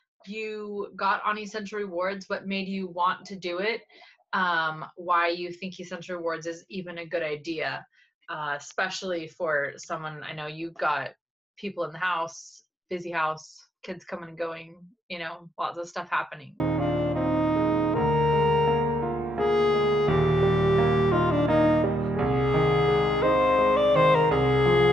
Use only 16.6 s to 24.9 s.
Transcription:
16.60 17.91 D#1 soft
16.60 17.91 D#2 medium
16.60 17.56 G#3 soft
16.60 17.01 C4 soft
16.60 16.81 D#4 medium
16.79 17.14 D4 medium
16.79 17.38 F4 soft
17.15 17.80 C4 soft
17.15 17.96 D#4 medium
17.56 17.96 G#3 soft
17.95 20.05 D2 medium
17.95 19.11 A#4 medium
18.33 18.88 G#3 soft
18.67 19.24 A#3 soft
19.02 19.60 F4 soft
19.38 19.95 A#3 medium
19.38 20.09 G#4 medium
19.74 20.09 G#3 soft
20.07 22.14 D#1 medium
20.07 22.15 D#2 medium
20.07 21.14 G4 medium
20.43 21.00 G3 soft
20.78 21.35 A#3 medium
21.12 21.69 D#4 medium
21.12 21.33 F4 medium
21.32 21.47 D4 medium
21.48 22.05 A#3 medium
21.48 21.83 D#4 medium
21.84 22.19 G3 medium
22.16 24.26 C2 medium
22.16 23.24 G#4 medium
22.54 23.09 D#3 medium
22.88 23.45 G#3 medium
23.22 23.80 D#4 medium
23.22 23.78 C5 medium
23.58 24.16 G#3 medium
23.76 23.97 D5 medium
23.95 24.30 D#3 medium
23.95 24.17 C5 loud
24.15 24.31 A#4 medium
24.31 24.93 C2 medium
24.31 24.93 G#4 medium
24.66 24.93 F3 medium

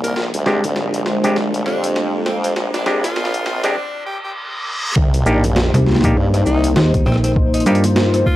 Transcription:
0.00 0.14 C2 loud
0.00 0.13 A#3 medium
0.00 0.12 D#4 medium
0.00 0.12 G4 medium
0.00 0.23 A#4 medium
0.00 0.14 D5 medium
0.00 riser medium
0.04 closed hi-hat medium
0.16 0.31 A#1 medium
0.16 3.73 G#3 medium
0.16 3.72 D4 medium
0.16 3.72 G4 medium
0.16 3.72 C5 medium
0.16 snare medium
0.34 0.61 D2 medium
0.34 closed hi-hat medium
0.46 0.64 G#3 medium
0.46 0.64 C4 medium
0.46 0.64 D4 medium
0.46 0.64 G4 medium
0.46 snare medium
0.64 0.74 D2 medium
0.64 closed hi-hat medium
0.76 1.64 A#1 medium
0.76 snare medium
0.94 closed hi-hat medium
1.06 snare medium
1.24 1.37 G#3 medium
1.24 1.37 C4 medium
1.24 1.37 D4 medium
1.24 1.37 G4 medium
1.24 closed hi-hat medium
1.36 snare medium
1.54 closed hi-hat soft
1.66 2.54 F2 loud
1.66 1.87 D4 medium
1.66 snare medium
1.84 closed hi-hat medium
1.96 snare medium
2.26 2.37 C4 medium
2.26 snare medium
2.44 2.52 C4 medium
2.44 closed hi-hat medium
2.56 2.71 A#1 loud
2.56 snare medium
2.74 3.14 A#1 loud
2.74 2.82 D4 medium
2.74 snare medium
2.74 closed hi-hat medium
2.86 3.04 G#3 medium
2.86 3.04 C4 medium
2.86 3.04 D4 medium
2.86 2.98 D4 medium
2.86 3.04 G4 medium
2.86 snare medium
3.04 3.60 F4 loud
3.04 snare medium
3.04 closed hi-hat medium
3.16 3.76 A#1 loud
3.16 snare loud
3.25 snare medium
3.34 closed hi-hat medium
3.46 snare medium
3.64 3.76 G#3 medium
3.64 3.76 C4 medium
3.64 4.04 D4 medium
3.64 3.76 D4 medium
3.64 3.76 G4 medium
3.64 snare medium
3.64 closed hi-hat medium
3.76 reverse cymbal medium
4.06 4.18 G4 medium
4.24 4.32 G4 medium
4.96 5.24 C2 medium
4.96 8.36 A#3 medium
4.96 8.36 D#4 medium
4.96 7.34 G4 medium
4.96 8.36 C5 loud
4.96 kick loud
4.96 sub drop medium
5.14 closed hi-hat medium
5.26 5.71 A#1 loud
5.26 5.44 A#3 medium
5.26 5.44 D4 medium
5.26 5.44 D#4 medium
5.26 5.44 G4 medium
5.26 shaker medium
5.44 closed hi-hat medium
5.56 snare loud
5.74 6.01 C2 medium
5.74 cross-stick soft
5.74 closed hi-hat medium
5.87 snare soft
5.90 snare soft
5.92 snare soft
5.95 snare soft
6.01 6.14 A#1 loud
6.01 6.17 A#3 medium
6.01 6.17 D4 medium
6.01 6.17 D#4 medium
6.01 6.17 G4 medium
6.01 kick loud
6.01 snare medium
6.01 closed hi-hat medium
6.16 6.44 G2 loud
6.34 cross-stick soft
6.34 closed hi-hat soft
6.46 6.74 C2 loud
6.46 6.67 D#4 medium
6.46 shaker medium
6.64 closed hi-hat medium
6.76 7.04 D#2 loud
6.76 snare loud
6.94 kick loud
6.94 closed hi-hat soft
7.06 7.64 A#1 medium
7.06 7.18 C4 medium
7.06 cross-stick medium
7.12 cross-stick soft
7.16 cross-stick soft
7.24 7.32 C4 medium
7.24 cross-stick soft
7.24 closed hi-hat medium
7.26 cross-stick soft
7.32 cross-stick soft
7.36 8.36 F4 medium
7.36 kick loud
7.54 7.62 D#4 medium
7.54 closed hi-hat medium
7.60 closed hi-hat soft
7.66 8.24 G2 loud
7.66 7.84 A#3 medium
7.66 7.84 D4 medium
7.66 7.78 D#4 medium
7.66 7.84 D#4 medium
7.66 7.84 G4 medium
7.66 closed hi-hat soft
7.66 shaker medium
7.75 closed hi-hat soft
7.84 closed hi-hat medium
7.96 snare loud
8.14 cross-stick soft
8.14 closed hi-hat medium
8.26 8.36 F4 medium
8.26 kick medium

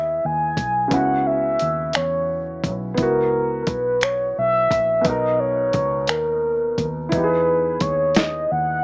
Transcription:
0.00 0.19 D#2 medium
0.00 0.87 B3 soft
0.00 0.86 E4 medium
0.00 0.90 G#4 medium
0.00 0.27 E5 medium
0.25 0.55 D#2 medium
0.25 0.93 G#5 medium
0.57 0.89 B1 medium
0.57 kick medium
0.57 closed hi-hat medium
0.88 2.93 C#3 medium
0.88 2.93 B3 soft
0.88 2.94 C#4 medium
0.88 kick loud
0.88 closed hi-hat medium
0.92 1.57 C#2 loud
0.92 2.96 E4 medium
0.92 2.97 F#4 medium
0.92 1.28 F#5 medium
1.26 1.97 E5 loud
1.59 1.92 D#2 medium
1.59 closed hi-hat medium
1.93 2.66 E2 medium
1.93 2.73 C#5 medium
1.93 finger snap loud
1.93 closed hi-hat medium
2.64 2.95 B1 medium
2.64 kick medium
2.64 closed hi-hat medium
2.95 4.99 B3 medium
2.95 5.01 E4 soft
2.95 kick loud
2.95 closed hi-hat medium
2.99 3.64 C#2 medium
2.99 5.03 F#4 medium
2.99 3.63 A#4 medium
3.63 3.70 A#4 medium
3.67 4.33 B1 medium
3.67 4.05 B4 medium
3.67 kick medium
3.67 closed hi-hat medium
4.01 4.37 C#5 medium
4.01 finger snap loud
4.01 closed hi-hat medium
4.38 4.68 B1 medium
4.38 5.08 E5 medium
4.71 5.02 A#1 medium
4.71 kick medium
4.71 closed hi-hat medium
5.01 7.06 B2 medium
5.01 7.08 B3 medium
5.01 kick loud
5.01 closed hi-hat medium
5.06 5.71 B1 medium
5.06 7.09 D#4 medium
5.06 7.10 A#4 medium
5.06 5.41 D#5 medium
5.40 6.11 C#5 medium
5.73 6.10 C#2 medium
5.73 kick medium
5.73 closed hi-hat medium
6.07 6.74 D#2 medium
6.07 6.86 A#4 medium
6.07 finger snap loud
6.07 closed hi-hat medium
6.78 7.09 D#2 medium
6.78 kick medium
6.78 closed hi-hat medium
7.09 7.77 E2 loud
7.09 8.84 B3 medium
7.09 8.84 E4 medium
7.09 7.83 B4 loud
7.09 kick loud
7.09 closed hi-hat medium
7.14 8.84 D#4 medium
7.14 7.21 G4 soft
7.24 8.84 G#4 medium
7.81 8.47 D#2 medium
7.81 8.18 C#5 medium
7.81 kick medium
7.81 closed hi-hat medium
8.15 8.53 D#5 medium
8.15 snare loud
8.15 closed hi-hat medium
8.52 8.82 D#2 medium
8.52 8.84 F#5 loud

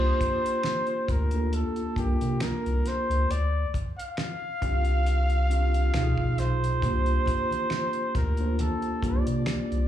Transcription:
0.00 0.12 C2 loud
0.00 1.23 A#3 medium
0.00 1.23 D4 medium
0.00 1.23 F4 medium
0.00 1.24 G4 medium
0.00 1.12 C5 loud
0.21 kick medium
0.21 closed hi-hat medium
0.46 closed hi-hat soft
0.63 finger snap medium
0.63 snare medium
0.63 closed hi-hat medium
0.87 closed hi-hat soft
1.08 1.64 D2 medium
1.08 1.56 A#4 medium
1.08 kick medium
1.08 closed hi-hat medium
1.31 1.93 A#3 medium
1.31 1.94 D4 medium
1.31 1.94 F4 medium
1.31 1.94 A4 medium
1.31 closed hi-hat soft
1.53 2.00 A4 medium
1.53 closed hi-hat medium
1.76 closed hi-hat soft
1.96 2.16 C2 medium
1.96 3.29 A#3 medium
1.96 3.29 D4 medium
1.96 3.30 F4 medium
1.96 2.44 G4 medium
1.96 3.30 A#4 medium
1.96 kick medium
1.96 closed hi-hat medium
2.21 2.38 C3 medium
2.21 closed hi-hat soft
2.40 2.51 C2 soft
2.40 2.89 A#4 medium
2.40 finger snap medium
2.40 snare loud
2.40 closed hi-hat medium
2.66 2.82 C2 medium
2.66 closed hi-hat soft
2.86 3.32 C5 medium
2.86 snare soft
2.86 closed hi-hat soft
3.09 3.26 C#2 medium
3.09 closed hi-hat soft
3.30 3.65 D2 medium
3.30 3.69 D5 loud
3.30 closed hi-hat medium
3.74 kick medium
3.74 closed hi-hat medium
3.99 6.41 F5 loud
3.99 closed hi-hat soft
4.17 finger snap medium
4.17 snare medium
4.17 closed hi-hat medium
4.61 5.90 C2 medium
4.61 5.45 C4 medium
4.61 5.45 D4 medium
4.61 5.45 F4 medium
4.61 5.46 G4 medium
4.61 kick medium
4.61 closed hi-hat medium
4.85 closed hi-hat soft
5.06 closed hi-hat medium
5.30 closed hi-hat soft
5.50 5.94 C4 medium
5.50 5.94 D4 medium
5.50 5.94 F4 medium
5.50 5.95 G4 medium
5.50 closed hi-hat medium
5.74 closed hi-hat soft
5.94 6.14 C#2 medium
5.94 6.78 B2 medium
5.94 6.78 D#4 medium
5.94 6.78 F4 medium
5.94 6.02 G4 medium
5.94 finger snap medium
5.94 snare loud
5.94 closed hi-hat medium
6.03 6.82 G#4 loud
6.18 6.34 A#1 medium
6.18 kick medium
6.38 6.75 B1 medium
6.38 8.18 C5 loud
6.38 snare soft
6.38 closed hi-hat soft
6.64 closed hi-hat soft
6.82 7.18 C2 medium
6.82 8.29 A#3 medium
6.82 8.29 D4 medium
6.82 8.29 F4 medium
6.82 8.30 G4 medium
6.82 kick loud
6.82 closed hi-hat medium
6.82 low conga soft
7.06 closed hi-hat soft
7.26 kick medium
7.26 closed hi-hat medium
7.26 muted conga soft
7.26 high conga medium
7.51 closed hi-hat soft
7.51 high conga medium
7.70 finger snap medium
7.70 snare medium
7.70 closed hi-hat medium
7.93 closed hi-hat soft
8.15 8.70 D2 medium
8.15 8.62 A#4 medium
8.15 kick medium
8.15 snare soft
8.15 closed hi-hat medium
8.15 muted conga soft
8.15 low conga medium
8.37 9.00 A#3 medium
8.37 9.00 D4 medium
8.37 9.00 F4 medium
8.37 9.01 C5 medium
8.37 closed hi-hat soft
8.59 9.06 A4 medium
8.59 closed hi-hat medium
8.59 muted conga soft
8.59 high conga medium
8.82 closed hi-hat soft
9.03 9.22 C2 medium
9.03 9.87 A#3 medium
9.03 9.87 D4 medium
9.03 9.87 F4 medium
9.03 9.87 G4 medium
9.03 9.87 D5 medium
9.03 kick medium
9.03 closed hi-hat medium
9.03 muted conga soft
9.03 high conga soft
9.27 9.43 C3 medium
9.27 closed hi-hat soft
9.46 9.57 C2 soft
9.46 finger snap medium
9.46 snare loud
9.46 closed hi-hat medium
9.46 muted conga soft
9.46 high conga soft
9.72 9.87 C2 medium
9.72 closed hi-hat soft

